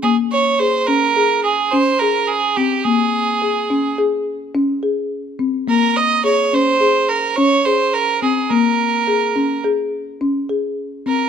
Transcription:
X:1
M:5/4
L:1/8
Q:1/4=106
K:Bbdor
V:1 name="Fiddle"
A d c B2 A c B A G | A4 z6 | B e d c2 B d c B A | B4 z4 z B |]
V:2 name="Marimba"
B,2 A D A2 D A2 C | B,2 A D A2 D A2 C | B,2 A D A2 D A2 C | B,2 A D A2 D A2 C |]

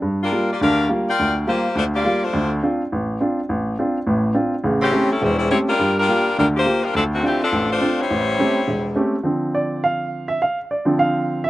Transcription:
X:1
M:4/4
L:1/8
Q:"Swing" 1/4=208
K:Dm
V:1 name="Saxophone section"
z [G,DFB]2 [B,FGd] [DGBf]2 z [FBdg]- | [FBdg] z [B,FGc]2 [A,DFc] [B,FGd]2 [A,DFc]- | [A,DFc] z6 z | z8 |
z [E,^B,^CG]2 [G,CEA] [G,CE^B] [G,CEB] [G,B,E^c] [G,DF_B]- | [G,DFB] [G,DFB]3 [G,DFB] [B,FGc]2 [G,DFB] | [F,CDA] [_E,A,C^F] [=E,A,CG] [=F,CDA]2 [A,D=Fc]2 [G,Ec^c]- | [G,Ec^c]6 z2 |
z8 | z8 |]
V:2 name="Grand piano"
z8 | z8 | z8 | z8 |
z8 | z8 | z8 | z8 |
z2 d2 f3 e | f z d2 f3 e |]
V:3 name="Grand piano"
G,,2 [G,B,F] z [D,,D,]2 [G,B,F] z | D,,2 [G,B,F] z D,,2 [G,B,F] z | [D,,D,]2 [CDF] z A,,,2 [CDF] z | A,,,2 [CDF] z [A,,,A,,]2 [CDF] z |
[A,,,^C,]2 [A,^B,^CG] z [E,,,E,,]2 [A,B,CG] z | [G,,G,]2 [B,FG] z [D,,D,]2 [B,FG] z | D,,2 [CDF] z A,,,2 [CDF] z | A,,,2 [A,^B,^CG] z E,,,2 [A,B,CG] z |
[D,F,C]8 | z3 [D,F,C]4- [D,F,C] |]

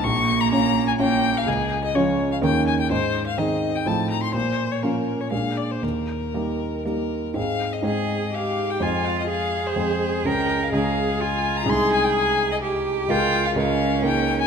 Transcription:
X:1
M:3/4
L:1/16
Q:1/4=125
K:Bbdor
V:1 name="Violin"
d'3 b b3 a g3 f | [K:Ab] A3 e d3 f g2 a g | c3 f e3 g =a2 b c' | c3 d B3 d f2 =d c |
B8 B4 | f3 e e4 f3 g | a2 f e f3 c c4 | g3 f f4 a3 b |
c'2 a g a3 e z4 | g3 f f4 g3 a |]
V:2 name="Cello"
B,8 B,4 | [K:Ab] z4 F,4 E,4 | z4 E,4 F,4 | z4 F,4 A,4 |
z4 G,4 G,4 | z4 A4 G4 | F4 A8 | B4 A4 F4 |
A8 G4 | F4 D8 |]
V:3 name="Grand piano"
B,,,4 [DFd]4 [DFd]4 | [K:Ab] D,,4 [DFd]4 [E,,DEB]4 | A,,4 [CEA]4 [=A,,CEF]4 | B,,4 [B,DF]4 [B,,B,=DA]4 |
E,,4 [B,EG]4 [B,EG]4 | [A,,A,CA]4 [A,,A,CA]8 | [F,,A,CA]8 [F,,A,CA]4 | [D,,A,DA]4 [D,,A,DA]8 |
[C,,A,EA]12 | [D,,A,FB]4 [D,,A,FB]4 [D,,B,EB]4 |]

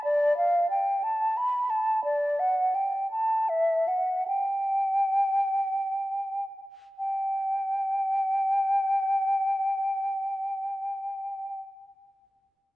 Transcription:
X:1
M:6/8
L:1/8
Q:3/8=45
K:G
V:1 name="Flute"
d =f g a b a | d f g a e f | g4- g z | g6- |
g6 |]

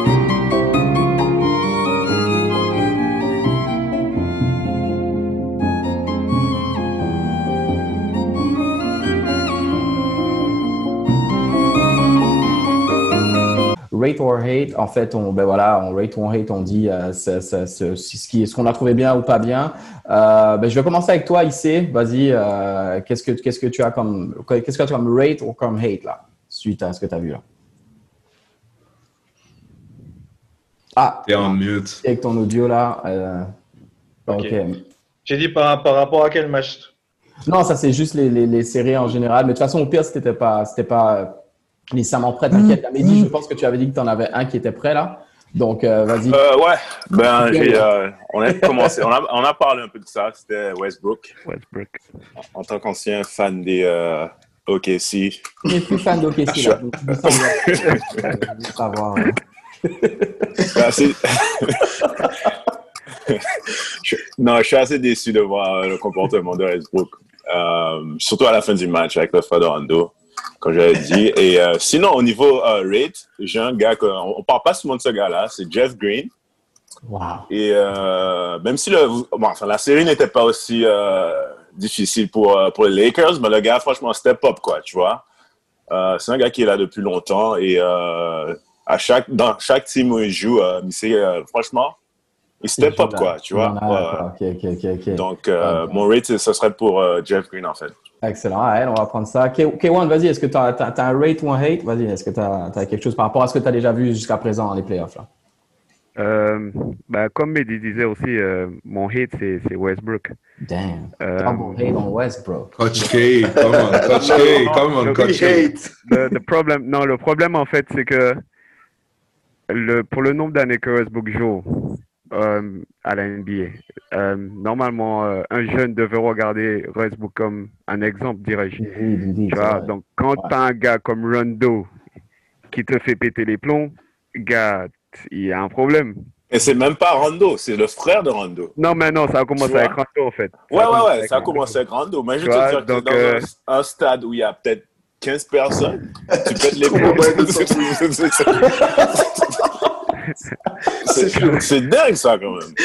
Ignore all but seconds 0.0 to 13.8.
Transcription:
X:1
M:6/8
L:1/16
Q:3/8=88
K:Fm
V:1 name="Violin"
b2 c'2 d'2 e'2 d'2 b2 | c'2 d'2 e'2 f'2 e'2 c'2 | g2 a2 b2 c'2 g2 =e2 | f6 z6 |
a2 b2 c'2 d'2 c'2 a2 | g8- g2 b2 | d'2 e'2 f'2 g'2 f'2 d'2 | c'8- c'2 z2 |
b2 c'2 d'2 e'2 d'2 b2 | c'2 d'2 e'2 f'2 e'2 c'2 |]
V:2 name="Cello"
G6 F6 | B6 A6 | G6 =E6 | F8- F z3 |
A,2 B,2 C2 D2 C2 A,2 | G,8- G,2 B,2 | D2 E2 F2 G2 F2 D2 | C8- C2 z2 |
B,2 C2 D2 E2 D2 B,2 | C2 D2 E2 F2 E2 C2 |]
V:3 name="Grand piano"
C,,2 G,2 [=Ec]2 D,,2 F,2 [FA]2 | G,,2 G,2 [DB]2 A,,2 F,2 [CA]2 | B,,,2 B,2 [DG]2 C,,2 B,2 [D=E]2 | F,,2 C,2 [A,CF]2 [A,CF]2 A,2 [A,CF]2 |
F,,2 C2 A,2 C,2 C2 F2 | =E,,2 B,2 [CG]2 F,,2 A,2 [CF]2 | B,,,2 D2 B,2 F,,2 D2 F2 | =A,,,2 C2 [EF]2 B,,,2 B,2 [DF]2 |
C,,2 G,2 [C=E]2 D,,2 D2 [FA]2 | G,,2 D2 [GB]2 A,,2 C2 [Fc]2 |]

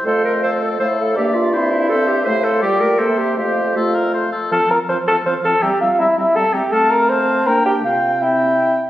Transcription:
X:1
M:3/4
L:1/8
Q:1/4=162
K:F
V:1 name="Flute"
f6 | e2 e2 e2 | f2 g2 e2 | f2 f3 z |
a a a a a a | b b b b b b | a2 a2 g2 | g2 g3 z |]
V:2 name="Oboe"
c2 A2 A2 | d2 c2 c2 | c2 d2 c2 | c2 A B c A |
f f f f f f | e e e e e e | f2 f2 g2 | g2 g3 z |]
V:3 name="Bassoon"
F,,4 A,,2 | G,,6 | A,,2 B,,2 C,2 | F,,4- F,, z |
A B c A c A | G F E E A G | A B c2 B G | F2 E3 z |]
V:4 name="Clarinet"
A B c A c A | G F E E A G | c A G B A G | G2 F3 z |
C C C C C C | C C C C C C | C2 C2 D2 | C2 C3 z |]
V:5 name="French horn" clef=bass
A,4 A,2 | B,2 C2 C2 | A,2 G, A, B,2 | A,2 A,3 z |
F, F, F, F, F, F, | G, G, G, G, G, G, | A,4 B,2 | C,4- C, z |]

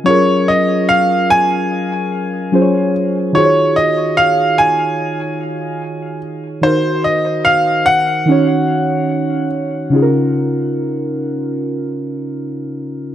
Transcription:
X:1
M:4/4
L:1/8
Q:1/4=73
K:Ebdor
V:1 name="Grand piano"
d e f a4 z | d e f a4 z | c e f g4 z | z8 |]
V:2 name="Synth keys"
[G,DFAB]6 [G,DFAcd]2 | [E,EFGAcd]8 | [E,EGBc]4 [E,DEGd]4 | [D,DEFAB]8 |]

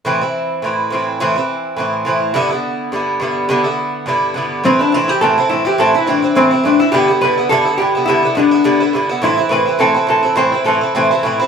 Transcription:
X:1
M:4/4
L:1/8
Q:"Swing" 1/4=209
K:Am
V:1 name="Hollow-body jazz guitar"
z8 | z8 | z8 | z8 |
C D E G A2 E G | A E D2 C2 D E | G2 B2 A2 G2 | E2 D4 z2 |
E2 B2 A2 A2 | c2 A4 z2 |]
V:2 name="Bouzouki"
[A,,E,CE] [E,CE]3 [A,,E,CE]2 [A,,E,CE]2 | [A,,E,CE] [E,CE]3 [A,,E,CE]2 [A,,E,CE]2 | [G,,D,B,E] [D,B,E]3 [G,,D,B,E]2 [G,,D,B,E]2 | [G,,D,B,E] [D,B,E]3 [G,,D,B,E]2 [G,,D,B,E]2 |
[A,,E,CE] [E,CE] [A,,E,CE] [E,CE] [A,,E,CE] [E,CE] [A,,E,CE] [E,CE] | [A,,E,CE] [E,CE] [A,,E,CE] [E,CE] [A,,E,CE] [E,CE] [A,,E,CE] [E,CE] | [G,,D,B,E] [D,B,E] [G,,D,B,E] [D,B,E] [G,,D,B,E] [D,B,E] [G,,D,B,E] [D,B,E] | [G,,D,B,E] [D,B,E] [G,,D,B,E] [D,B,E] [G,,D,B,E] [D,B,E] [G,,D,B,E] [D,B,E] |
[A,,E,CE] [E,CE] [A,,E,CE] [E,CE] [A,,E,CE] [E,CE] [A,,E,CE] [E,CE] | [A,,E,CE] [E,CE] [A,,E,CE] [E,CE] [A,,E,CE] [E,CE] [A,,E,CE] [E,CE] |]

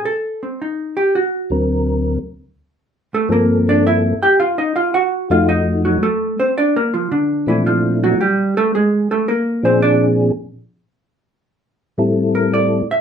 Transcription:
X:1
M:4/4
L:1/8
Q:"Swing" 1/4=111
K:Bblyd
V:1 name="Hollow-body jazz guitar"
A C _E G ^F4 | z3 [A,A] [B,B] [Dd] [Ee] [Gg] | (3[Ff] [_E_e] [Ff] [_G_g] [Ff] [Ee] [_G,G] [A,A] [Cc] | (3[Dd] [B,B] [F,F] [D,D] [E,E] [F,F] [_G,_G] [=G,=G] [A,A] |
[_A,_A] [=A,=A] [B,B] [Cc] [Dd] z3 | z4 z B d e |]
V:2 name="Tonewheel organ"
z4 z [D,,D,^F,C^A]3 | z4 [G,,F,B,CA]3 z | z3 [F,,F,A,_E_G]3 z2 | z3 [B,,F,A,CDE]3 z2 |
z3 [B,,F,CD_A]3 z2 | z4 [A,,G,CEA]3 z |]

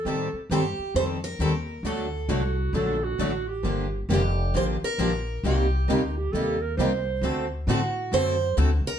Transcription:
X:1
M:4/4
L:1/16
Q:"Swing" 1/4=134
K:Dphr
V:1 name="Steel-string acoustic guitar"
z4 G4 c2 B6 | A6 z8 z2 | z4 G4 c2 B6 | G6 z8 z2 |
z4 ^F4 c4 z2 B2 |]
V:2 name="Clarinet"
A3 z12 z | z4 ^F4 A2 F4 G2- | G3 z12 z | z4 E2 G2 A2 B2 c4- |
c3 z12 z |]
V:3 name="Steel-string acoustic guitar"
[E,G,CGA]2 z2 [E,G,CGA]2 z2 [E,G,CGA]2 z2 [E,G,CGA]2 z2 | [D,A,D^FA]2 z2 [D,A,DFA]2 z2 [D,A,DFA]2 z2 [D,A,DFA]2 z2 | [D,F,B,DG]2 z2 [D,F,B,DG]2 z2 [D,F,B,DG]2 z2 [D,F,B,DG]2 z2 | [C,G,B,EG]2 z2 [C,G,B,EG]2 z2 [C,G,B,EG]2 z2 [C,G,B,EG]2 z2 |
[D,A,C^FA]2 z2 [D,A,CFA]2 z2 [D,A,CFA]2 z2 [D,A,CFA]2 z2 |]
V:4 name="Steel-string acoustic guitar"
[E,G,CGA]2 z2 [E,G,CGA]2 z2 [E,G,CGA]2 z2 [E,G,CGA]2 z2 | [D,^F,A,D^F]2 z2 [D,F,A,DF]2 z2 [D,F,A,DF]2 z2 [D,F,A,DF]2 z2 | [D,F,B,DG]2 z2 [D,F,B,DG]2 z2 [D,F,B,DG]2 z2 [D,F,B,DG]2 z2 | [C,G,B,EG]2 z2 [C,G,B,EG]2 z2 [C,G,B,EG]2 z2 [C,G,B,EG]2 z2 |
[D,A,C^FA]2 z2 [D,A,CFA]2 z2 [D,A,CFA]2 z2 [D,A,CFA]2 z2 |]
V:5 name="Upright bass" clef=bass
A,,2 z2 G,,2 z2 F,,4 E,,4 | D,,4 C,,4 B,,,4 A,,,4 | G,,,4 F,,,4 A,,,2 z2 B,,,4 | C,,4 D,,4 E,,4 C,,4 |
D,,4 A,,4 ^F,,4 D,,2 z2 |]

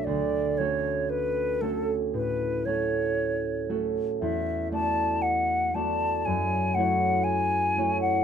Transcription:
X:1
M:4/4
L:1/16
Q:1/4=58
K:Dlyd
V:1 name="Flute"
d2 c2 B2 A z B2 c4 z2 | e2 a2 f2 a2 g2 f2 g3 f |]
V:2 name="Harp"
[D,,A,CDFc]2 [A,CFA]4 [A,CFA]2 A,,2 [A,CFA]4 [A,CFA]2 | E,,2 [A,B,Fd]4 [A,B,Fd]2 F,,2 [A,EFc]4 [A,EFc]2 |]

